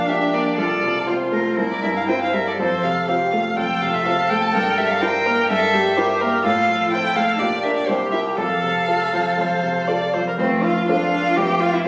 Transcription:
0.00 0.55 A#1 soft
0.00 0.23 A#2 soft
0.00 0.59 D4 soft
0.00 0.11 F5 medium
0.08 0.31 D4 soft
0.08 0.58 G4 soft
0.08 0.31 G4 soft
0.08 0.36 E5 medium
0.34 0.58 A#3 soft
0.34 0.57 D5 soft
0.57 1.54 C2 soft
0.57 1.06 F4 soft
0.57 1.02 A4 soft
0.57 1.09 D5 medium
0.83 1.22 C3 soft
1.06 1.30 C4 soft
1.06 1.14 F4 soft
1.06 1.58 F4 soft
1.06 1.30 F4 soft
1.06 1.70 C5 soft
1.32 1.57 A3 soft
1.32 1.56 A#4 soft
1.56 2.56 C2 soft
1.56 2.38 E4 soft
1.56 2.10 A#4 soft
1.72 1.82 D5 soft
1.83 2.24 G2 soft
1.83 1.88 E5 soft
1.97 2.02 F5 soft
2.08 2.31 C4 soft
2.08 2.32 E4 soft
2.08 2.33 C5 soft
2.08 2.20 G5 medium
2.22 2.35 F5 soft
2.33 2.59 G3 soft
2.33 2.49 A#4 soft
2.33 2.46 E5 soft
2.47 2.59 A4 soft
2.47 2.52 D5 soft
2.58 3.54 F2 soft
2.58 3.09 A4 soft
2.58 2.85 C5 medium
2.83 3.23 C3 soft
2.83 3.06 F5 medium
3.07 3.30 C4 soft
3.07 3.31 F4 soft
3.07 3.34 G4 soft
3.07 3.58 F5 medium
3.32 3.72 A3 soft
3.32 3.58 F4 soft
3.56 4.51 F2 soft
3.56 4.07 F4 soft
3.56 4.55 A4 soft
3.56 3.83 G5 medium
3.81 4.21 C3 soft
3.81 3.95 F5 medium
3.94 4.07 E5 medium
4.05 4.28 C4 soft
4.05 4.28 F4 soft
4.05 5.03 A4 medium
4.05 4.31 F5 medium
4.30 4.54 A3 soft
4.30 4.44 G5 medium
4.42 4.53 A5 medium
4.53 5.47 G2 soft
4.53 5.03 A#4 soft
4.53 4.79 G5 medium
4.78 5.17 G3 soft
4.78 4.92 E5 medium
4.90 5.03 F5 medium
5.01 5.24 E4 soft
5.01 5.48 A#4 medium
5.01 5.24 A#4 soft
5.01 5.27 C5 soft
5.01 5.49 G5 medium
5.26 5.64 A#3 soft
5.26 5.52 A#4 medium
5.49 6.42 G2 soft
5.49 5.96 A4 medium
5.49 5.75 A4 medium
5.49 6.20 E5 medium
5.74 6.12 G3 soft
5.74 5.99 G4 medium
5.97 6.19 E4 soft
5.97 6.45 G4 medium
5.97 6.19 A#4 soft
5.97 6.23 C5 medium
6.21 6.45 A#3 soft
6.21 6.45 A#4 medium
6.44 7.37 A2 medium
6.44 6.93 F4 medium
6.44 6.68 A4 medium
6.44 6.89 F5 medium
6.69 7.07 F3 soft
6.69 7.42 A4 medium
6.91 7.14 C4 soft
6.91 7.40 E4 medium
6.91 7.14 C5 soft
6.91 7.17 G5 medium
7.16 7.40 A3 soft
7.16 7.41 F5 medium
7.38 7.87 A#2 medium
7.38 7.87 D4 medium
7.38 7.88 G4 medium
7.38 7.65 D5 medium
7.63 7.86 D4 soft
7.63 7.86 A#4 soft
7.63 7.76 E5 medium
7.77 7.89 D5 medium
7.87 8.37 C2 medium
7.87 8.39 G4 medium
7.87 8.39 G4 soft
7.87 8.11 C5 medium
8.12 8.35 E4 soft
8.12 8.36 A#4 soft
8.12 8.20 E5 medium
8.37 9.35 F2 soft
8.37 10.13 A4 medium
8.37 8.83 A4 soft
8.37 10.10 F5 medium
8.63 9.03 C3 soft
8.88 9.11 F4 soft
8.88 9.11 A4 soft
9.13 9.53 F3 soft
9.13 9.22 C5 soft
9.38 10.36 F2 soft
9.38 9.89 C5 soft
9.63 10.03 C3 soft
9.88 10.11 F4 soft
9.88 10.11 A4 soft
9.88 10.15 D5 soft
10.14 10.39 F3 soft
10.14 10.26 C5 soft
10.28 10.33 A#4 soft
10.39 11.34 F1 soft
10.39 11.34 F2 soft
10.39 10.85 A3 soft
10.39 10.64 C4 medium
10.39 10.47 C5 medium
10.63 10.87 F4 medium
10.63 10.88 F5 medium
10.88 11.33 F3 soft
10.88 11.33 C4 soft
10.88 11.38 D4 medium
10.88 11.38 F4 medium
10.88 11.34 A4 soft
10.88 11.39 F5 medium
11.36 11.87 F1 soft
11.36 11.87 F2 soft
11.36 11.86 C4 soft
11.36 11.62 G4 medium
11.36 11.63 G5 medium
11.60 11.75 F4 medium
11.60 11.73 F5 medium
11.73 11.84 E4 medium
11.73 11.84 E5 medium

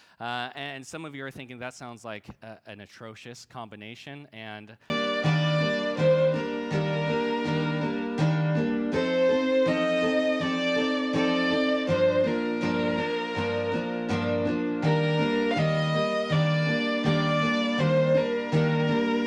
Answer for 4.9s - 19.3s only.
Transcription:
4.90 5.23 G3 soft
4.90 5.24 A#3 soft
4.90 5.23 D4 soft
4.90 5.24 D5 loud
5.24 5.61 D#3 medium
5.24 5.61 G3 medium
5.24 5.61 A#3 medium
5.24 5.59 D4 medium
5.24 5.94 D5 medium
5.60 5.97 G3 soft
5.60 5.97 A#3 soft
5.60 5.97 D4 soft
5.97 6.34 D#3 medium
5.97 6.35 G3 medium
5.97 6.34 A#3 medium
5.97 6.32 D4 medium
5.97 6.32 C5 medium
6.34 6.71 G3 soft
6.34 6.71 A#3 medium
6.34 6.71 D4 medium
6.34 8.52 A#4 medium
6.71 7.08 D#3 medium
6.71 7.09 G3 medium
6.71 7.08 A#3 medium
6.71 7.06 D4 medium
7.07 7.44 G3 soft
7.07 7.45 A#3 soft
7.07 7.45 D4 medium
7.44 7.82 D#3 medium
7.44 7.82 G3 medium
7.44 7.82 A#3 medium
7.44 7.80 D4 medium
7.81 8.18 G3 soft
7.81 8.18 A#3 medium
7.81 8.19 D4 medium
8.18 8.55 D#3 medium
8.18 8.56 G3 medium
8.18 8.56 A#3 medium
8.18 8.54 D4 loud
8.55 8.91 G3 medium
8.55 8.92 A#3 medium
8.55 8.92 D4 medium
8.92 9.29 F3 medium
8.92 9.30 C4 medium
8.92 9.29 D#4 medium
8.92 9.28 A4 medium
8.92 9.69 C5 loud
9.29 9.66 C4 soft
9.29 9.66 D#4 soft
9.29 9.66 A4 medium
9.66 10.03 F3 medium
9.66 10.04 C4 medium
9.66 10.03 D#4 medium
9.66 10.01 A4 medium
9.66 10.42 D#5 loud
10.02 10.40 C4 soft
10.02 10.41 D#4 soft
10.02 10.40 A4 soft
10.40 10.77 F3 medium
10.40 10.78 C4 medium
10.40 10.77 D#4 medium
10.40 10.75 A4 medium
10.40 11.14 D5 loud
10.76 11.13 C4 soft
10.76 11.14 D#4 soft
10.76 11.14 A4 medium
11.13 11.51 F3 medium
11.13 11.51 C4 medium
11.13 11.51 D#4 medium
11.13 11.49 A4 medium
11.13 11.84 D5 loud
11.50 11.89 C4 soft
11.50 11.88 D#4 medium
11.50 11.87 A4 medium
11.87 12.25 G2 medium
11.87 12.25 F3 medium
11.87 12.25 A#3 medium
11.87 12.23 D4 medium
11.87 12.28 C5 medium
12.24 12.61 F3 soft
12.24 12.61 A#3 soft
12.24 12.61 D4 medium
12.24 14.47 A#4 medium
12.61 12.98 G2 medium
12.61 12.99 F3 medium
12.61 12.98 A#3 medium
12.61 12.97 D4 medium
12.98 13.35 F3 soft
12.98 13.36 A#3 soft
12.98 13.35 D4 medium
13.35 13.72 G2 medium
13.35 13.73 F3 medium
13.35 13.72 A#3 medium
13.35 13.70 D4 medium
13.72 14.08 F3 soft
13.72 14.09 A#3 soft
13.72 14.09 D4 medium
14.09 14.46 G2 medium
14.09 14.46 F3 medium
14.09 14.46 A#3 medium
14.09 14.44 D4 medium
14.45 14.83 F3 medium
14.45 14.83 A#3 medium
14.45 14.83 D4 medium
14.82 15.20 D#3 medium
14.82 15.20 G3 medium
14.82 15.20 A#3 medium
14.82 15.18 D4 medium
14.82 15.53 A#4 medium
15.19 15.56 G3 soft
15.19 15.56 A#3 soft
15.19 15.57 D4 medium
15.51 15.60 F5 medium
15.56 15.94 D#3 medium
15.56 15.94 G3 medium
15.56 15.93 A#3 medium
15.56 16.33 D#5 loud
15.94 16.30 G3 soft
15.94 16.31 A#3 medium
16.30 16.67 D#3 medium
16.30 16.68 G3 medium
16.30 16.67 A#3 medium
16.30 16.66 D4 medium
16.30 17.05 D5 loud
16.67 17.04 G3 soft
16.67 17.04 A#3 soft
16.67 17.04 D4 soft
17.04 17.41 D#3 medium
17.04 17.42 G3 medium
17.04 17.41 A#3 medium
17.04 17.39 D4 medium
17.04 17.81 D5 loud
17.41 17.78 G3 soft
17.41 17.78 A#3 medium
17.41 17.78 D4 soft
17.78 18.15 D#3 medium
17.78 18.16 G3 medium
17.78 18.15 A#3 medium
17.78 18.13 D4 medium
17.78 18.19 C5 medium
18.15 18.52 G3 soft
18.15 18.52 A#3 soft
18.15 18.52 D4 medium
18.15 19.26 A#4 medium
18.52 18.89 D#3 medium
18.52 18.90 G3 medium
18.52 18.89 A#3 medium
18.52 18.88 D4 medium
18.89 19.26 G3 soft
18.89 19.26 A#3 soft
18.89 19.26 D4 medium

